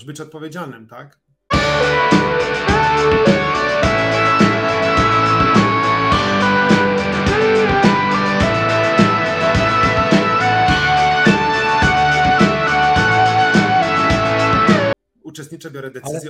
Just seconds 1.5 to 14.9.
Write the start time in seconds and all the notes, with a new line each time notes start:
1.52 D2 D3 A3 D4 F#4 A4 D5 F#5 D6, kick, crash
1.80 D3 A3 D4 F#4 B4, closed hi-hat
1.97 A3 D4 F#4
2.10 D2 D3 A3 D4 F#4, snare, closed hi-hat
2.39 B1 D3 A3 D4 F#4, closed hi-hat
2.54 A3 D4 F#4, closed hi-hat
2.67 D2 D3 A3 D4 F#4 A4, kick, closed hi-hat
2.83 A3 D4 F#4, closed hi-hat
2.97 closed hi-hat
3.11 A3 D4 F#4, kick
3.25 D2 D3 A3 D4 F#4 C#5, snare, closed hi-hat
3.53 B1 D3 A3 D4 F#4 D5, closed hi-hat
3.67 A3 D4 F#4, closed hi-hat
3.82 A1 A2 E3 A3 C#4 E4 E5 F#5 C#6, kick, closed hi-hat
3.98 closed hi-hat
4.11 E3 A3 C#4 E4 E5, closed hi-hat
4.25 A3 C#4 E4, closed hi-hat
4.39 A1 A2 E3 A3 C#4 E4, snare, closed hi-hat
4.68 G1 E3 A3 C#4 E4, closed hi-hat
4.82 A3 C#4 E4, closed hi-hat
4.97 A1 E3 A3 C#4 E4, kick, closed hi-hat
5.11 A3 C#4 E4, closed hi-hat
5.26 closed hi-hat
5.40 A3 C#4 E4, kick
5.54 A1 A2 E3 A3 C#4 E4 C#5, snare, closed hi-hat
5.83 A1 E3 A3 C#4 E4, closed hi-hat
5.97 A3 C#4 E4
6.12 G1 G2 D3 G3 B3 D4 G4 B4 D5 G5 D6, kick, crash
6.40 G3 B3 D4 G4 B4, closed hi-hat
6.55 G3 B3 D4 G4
6.69 G1 G2 D3 G3 B3 D4 G4, snare, closed hi-hat
6.98 E1 G3 B3 D4 G4, closed hi-hat
7.12 G3 B3 D4 G4, snare, closed hi-hat
7.26 G1 G3 B3 D4 G4 A4, kick, closed hi-hat
7.40 G3 B3 D4 G4, closed hi-hat
7.55 closed hi-hat
7.69 G3 B3 D4 G4, kick
7.83 G1 G2 D3 G3 B3 D4 G4 B4, snare, closed hi-hat
8.11 B1 G3 B3 D4 G4 D5, closed hi-hat
8.26 G3 B3 D4 G4, closed hi-hat
8.40 A1 A2 E3 A3 B3 A4 E5 A5 E6, kick, closed hi-hat
8.54 closed hi-hat
8.68 E3 A3 B3 A4 E5, closed hi-hat
8.82 A3 B3 A4, closed hi-hat
8.96 A1 A2 E3 A3 B3 A4, snare, closed hi-hat
9.25 G1 E3 A3 B3 A4, closed hi-hat
9.39 A3 B3 A4, snare, closed hi-hat
9.54 A1 E3 A3 B3 A4, kick, closed hi-hat
9.68 A3 B3 A4, closed hi-hat
9.83 kick, closed hi-hat
9.97 A3 B3 A4, kick
10.11 A1 A2 E3 A3 B3 A4, snare, closed hi-hat
10.39 A1 E3 A3 B3 A4 F#5, closed hi-hat
10.53 A3 B3 A4
10.67 D2 D3 A3 D4 F#4 A4 F#5 D6, kick, crash
10.96 D3 A3 D4 F#4 F#5, closed hi-hat
11.11 A3 D4 F#4
11.24 D2 D3 A3 D4 F#4 A5, snare, closed hi-hat
11.53 B1 D3 A3 D4 F#4 A5, closed hi-hat
11.66 A3 D4 F#4, closed hi-hat
11.81 D2 D3 A3 D4 F#4 F#5, kick, closed hi-hat
11.95 A3 D4 F#4, closed hi-hat
12.11 closed hi-hat
12.23 A3 D4 F#4, kick
12.37 D2 D3 A3 D4 F#4 E5, snare, closed hi-hat
12.67 D2 D3 A3 D4 F#4 F#5, closed hi-hat
12.81 A3 D4 F#4, closed hi-hat
12.95 A1 A2 E3 A3 C#4 A4 C#6, kick, closed hi-hat
13.11 closed hi-hat
13.24 E3 A3 C#4 A4, closed hi-hat
13.38 A3 C#4 A4, closed hi-hat
13.52 A1 A2 E3 A3 C#4 A4, snare, closed hi-hat
13.80 G1 E3 A3 C#4 A4 E5, closed hi-hat
13.95 A3 C#4 A4, snare, closed hi-hat
14.08 A1 E3 A3 C#4 A4, kick, closed hi-hat
14.23 A3 C#4 A4, closed hi-hat
14.39 closed hi-hat
14.53 A3 C#4 A4, kick
14.66 A1 A2 E3 A3 C#4 A4 C#5, snare, closed hi-hat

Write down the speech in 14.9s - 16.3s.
Uczestniczę, biorę decyzję,